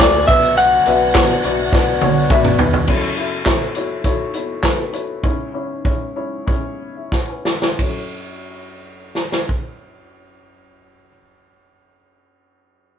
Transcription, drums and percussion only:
0.00 kick, snare, clap, closed hi-hat
0.28 kick, closed hi-hat
0.43 closed hi-hat
0.57 closed hi-hat
0.86 closed hi-hat
1.15 kick, snare, clap, closed hi-hat
1.43 closed hi-hat
1.73 kick, snare
2.01 high tom
2.30 kick, mid tom
2.45 mid tom
2.59 floor tom
2.73 floor tom
2.87 kick, crash
3.17 closed hi-hat
3.46 kick, snare, clap, closed hi-hat
3.75 closed hi-hat
4.04 kick, closed hi-hat
4.34 closed hi-hat
4.63 kick, snare, clap, closed hi-hat
4.93 closed hi-hat
5.24 kick
5.85 kick
6.48 kick
7.12 kick, snare
7.45 snare
7.62 snare
7.79 kick, ride
9.15 snare
9.32 snare
9.49 kick

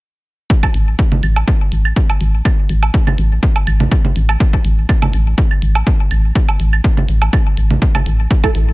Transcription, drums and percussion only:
0.50 kick
0.63 kick, claves, low woodblock
0.74 closed hi-hat
0.99 kick
1.12 low conga
1.23 closed hi-hat, claves
1.36 low woodblock
1.48 kick
1.72 closed hi-hat
1.85 claves
1.96 kick
2.10 low woodblock
2.21 closed hi-hat
2.45 kick, claves
2.69 closed hi-hat
2.83 low woodblock
2.94 kick
3.07 low conga, claves
3.18 closed hi-hat
3.43 kick
3.56 low woodblock
3.67 closed hi-hat, claves
3.80 low conga
3.92 kick
4.05 low conga
4.16 closed hi-hat
4.29 claves, low woodblock
4.40 kick
4.53 kick
4.65 closed hi-hat
4.89 kick, claves
5.02 low conga, low woodblock
5.13 closed hi-hat
5.38 kick
5.51 claves
5.62 closed hi-hat
5.75 low woodblock
5.87 kick
6.11 closed hi-hat, claves
6.35 kick
6.49 low woodblock
6.60 closed hi-hat
6.73 claves
6.84 kick
6.97 low conga
7.09 closed hi-hat
7.22 low woodblock
7.33 kick, claves
7.57 closed hi-hat
7.71 low conga
7.82 kick
7.95 low conga, claves, low woodblock
8.06 closed hi-hat
8.31 kick
8.44 kick, claves, low woodblock
8.55 closed hi-hat

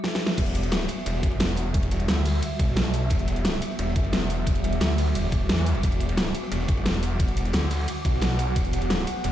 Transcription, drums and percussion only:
0.04 snare
0.15 snare
0.27 snare
0.37 kick, closed hi-hat, crash, ride
0.46 closed hi-hat
0.55 closed hi-hat, ride
0.63 closed hi-hat, ride
0.72 snare, closed hi-hat, ride
0.81 snare
0.88 open hi-hat, ride
0.98 snare
1.06 closed hi-hat, ride
1.15 snare
1.23 kick, closed hi-hat, ride
1.31 ride
1.40 snare, closed hi-hat, ride
1.49 closed hi-hat
1.56 open hi-hat, ride
1.74 kick, closed hi-hat, ride
1.83 closed hi-hat, ride
1.91 closed hi-hat, ride
2.00 closed hi-hat
2.08 snare, closed hi-hat, ride
2.25 open hi-hat
2.42 closed hi-hat, ride
2.59 kick, closed hi-hat, ride
2.68 snare
2.76 snare, closed hi-hat, ride
2.85 closed hi-hat
2.94 open hi-hat, ride
3.10 kick, closed hi-hat, ride
3.19 closed hi-hat
3.28 closed hi-hat, ride
3.36 closed hi-hat, ride
3.45 snare, closed hi-hat, ride
3.53 snare
3.62 open hi-hat, ride
3.70 snare
3.79 closed hi-hat, ride
3.88 snare
3.96 kick, closed hi-hat, ride
4.04 ride
4.13 snare, closed hi-hat, ride
4.21 closed hi-hat
4.30 open hi-hat, ride
4.46 kick, closed hi-hat, ride
4.55 closed hi-hat, ride
4.64 closed hi-hat, ride
4.73 closed hi-hat
4.81 snare, closed hi-hat, ride
4.98 open hi-hat
5.15 closed hi-hat, ride
5.32 kick, closed hi-hat, ride
5.49 snare, closed hi-hat, ride
5.58 closed hi-hat, ride
5.66 open hi-hat
5.75 ride
5.83 kick, closed hi-hat, ride
5.92 closed hi-hat
6.00 closed hi-hat, ride
6.09 closed hi-hat, ride
6.17 snare, closed hi-hat, ride
6.27 snare
6.35 open hi-hat, ride
6.42 snare
6.52 closed hi-hat, ride
6.59 snare
6.68 kick, closed hi-hat, ride
6.77 ride
6.86 snare, closed hi-hat, ride
6.94 closed hi-hat
7.03 open hi-hat, ride
7.20 kick, closed hi-hat, ride
7.27 closed hi-hat, ride
7.37 closed hi-hat, ride
7.45 closed hi-hat
7.53 snare, closed hi-hat, ride
7.70 open hi-hat
7.88 closed hi-hat, ride
8.05 kick, closed hi-hat, ride
8.14 snare
8.21 snare, closed hi-hat, ride
8.31 closed hi-hat
8.39 open hi-hat, ride
8.56 kick, closed hi-hat, ride
8.65 closed hi-hat
8.73 closed hi-hat, ride
8.82 closed hi-hat, ride
8.90 snare, closed hi-hat, ride
8.98 snare
9.07 open hi-hat, ride
9.16 snare
9.24 closed hi-hat, ride

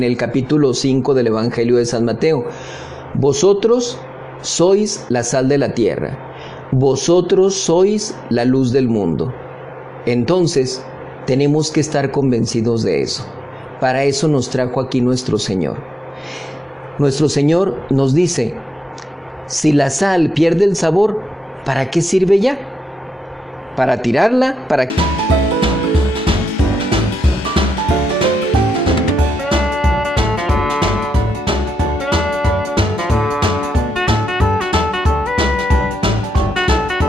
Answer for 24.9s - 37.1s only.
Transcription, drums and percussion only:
24.97 kick, snare, ride
25.18 snare, ride
25.30 kick, ride
25.50 ride
25.62 snare, ride
25.83 ride
25.95 kick, snare, ride
26.15 snare, ride
26.27 kick, snare, ride
26.47 ride
26.59 kick, ride
26.79 snare, ride
26.92 snare, ride
27.12 ride
27.24 kick, snare, ride
27.44 snare, ride
27.56 kick, snare, ride
27.77 snare, ride
27.88 kick, ride
28.09 snare, ride
28.21 snare, ride
28.41 ride
28.54 kick, snare, ride
28.74 snare, ride
28.86 kick, snare
28.97 mid tom
29.08 floor tom
29.18 kick, crash
29.39 closed hi-hat
29.51 snare, closed hi-hat
29.72 closed hi-hat
29.84 kick, closed hi-hat
30.04 closed hi-hat
30.17 kick, snare, closed hi-hat
30.37 snare, closed hi-hat
30.49 kick, closed hi-hat
30.69 snare, closed hi-hat
30.82 snare, closed hi-hat
31.02 closed hi-hat
31.14 kick, snare, closed hi-hat
31.34 closed hi-hat
31.47 kick, snare, closed hi-hat
31.67 closed hi-hat
31.79 kick, closed hi-hat
32.00 closed hi-hat
32.12 snare, closed hi-hat
32.32 closed hi-hat
32.44 kick, snare, closed hi-hat
32.65 closed hi-hat
32.77 kick, snare, closed hi-hat
32.98 snare, closed hi-hat
33.10 kick, closed hi-hat
33.30 closed hi-hat
33.42 snare, closed hi-hat
33.63 closed hi-hat
33.75 kick, closed hi-hat
33.95 closed hi-hat
34.08 kick, snare, closed hi-hat
34.28 closed hi-hat
34.40 kick, closed hi-hat
34.61 snare, closed hi-hat
34.73 snare, closed hi-hat
34.93 closed hi-hat
35.05 kick, closed hi-hat
35.26 closed hi-hat
35.38 kick, snare, closed hi-hat
35.58 snare, closed hi-hat
35.70 kick, closed hi-hat
35.91 closed hi-hat
36.03 snare, closed hi-hat
36.24 closed hi-hat
36.35 kick, snare, closed hi-hat
36.56 snare, closed hi-hat
36.68 kick, snare, closed hi-hat
36.88 closed hi-hat
37.00 kick, closed hi-hat

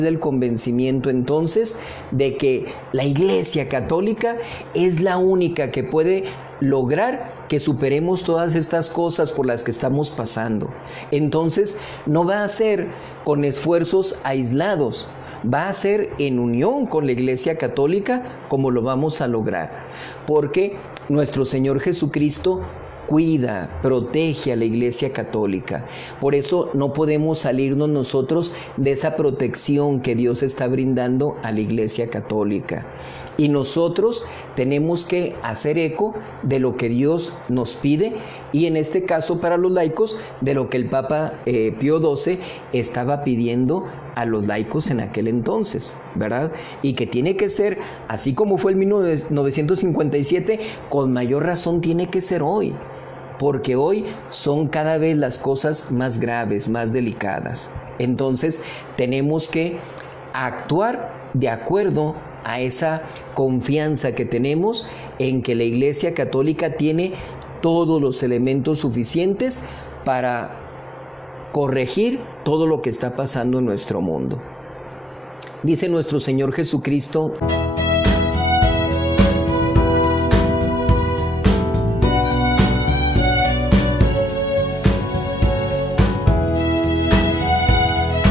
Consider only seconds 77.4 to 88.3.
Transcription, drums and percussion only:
77.49 closed hi-hat
77.77 closed hi-hat
77.91 closed hi-hat
78.05 kick, snare, clap, closed hi-hat
78.34 closed hi-hat, floor tom
78.62 kick, closed hi-hat
78.91 closed hi-hat
79.19 kick, snare, clap, closed hi-hat
79.47 closed hi-hat, floor tom
79.62 floor tom
79.75 kick, closed hi-hat
80.04 closed hi-hat
80.18 closed hi-hat
80.32 kick, snare, clap, closed hi-hat
80.61 closed hi-hat, floor tom
80.89 kick, closed hi-hat
81.17 closed hi-hat
81.45 kick, snare, clap, closed hi-hat
81.74 closed hi-hat, floor tom
81.88 floor tom
82.02 kick, closed hi-hat
82.30 closed hi-hat
82.58 kick, snare, clap, closed hi-hat
82.88 closed hi-hat, floor tom
83.16 kick, closed hi-hat
83.44 closed hi-hat
83.72 kick, snare, clap, closed hi-hat
84.01 kick, snare, closed hi-hat, floor tom
84.29 closed hi-hat
84.57 closed hi-hat
84.71 closed hi-hat
84.85 kick, snare, clap, closed hi-hat
85.14 closed hi-hat, floor tom
85.42 kick, closed hi-hat
85.70 closed hi-hat
85.99 kick, snare, clap, closed hi-hat
86.27 kick, closed hi-hat, floor tom
86.56 closed hi-hat
86.84 closed hi-hat
86.98 closed hi-hat
87.12 kick, snare, clap, closed hi-hat
87.40 closed hi-hat, floor tom
87.69 kick, closed hi-hat
87.83 closed hi-hat
87.97 closed hi-hat
88.25 kick, snare, clap, closed hi-hat

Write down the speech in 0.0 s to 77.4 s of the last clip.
del convencimiento entonces de que la Iglesia Católica es la única que puede lograr que superemos todas estas cosas por las que estamos pasando. Entonces, no va a ser con esfuerzos aislados, va a ser en unión con la Iglesia Católica como lo vamos a lograr. Porque nuestro Señor Jesucristo cuida, protege a la Iglesia Católica. Por eso no podemos salirnos nosotros de esa protección que Dios está brindando a la Iglesia Católica. Y nosotros tenemos que hacer eco de lo que Dios nos pide y en este caso para los laicos de lo que el Papa eh, Pío XII estaba pidiendo a los laicos en aquel entonces, ¿verdad? Y que tiene que ser, así como fue el 1957, con mayor razón tiene que ser hoy porque hoy son cada vez las cosas más graves, más delicadas. Entonces tenemos que actuar de acuerdo a esa confianza que tenemos en que la Iglesia Católica tiene todos los elementos suficientes para corregir todo lo que está pasando en nuestro mundo. Dice nuestro Señor Jesucristo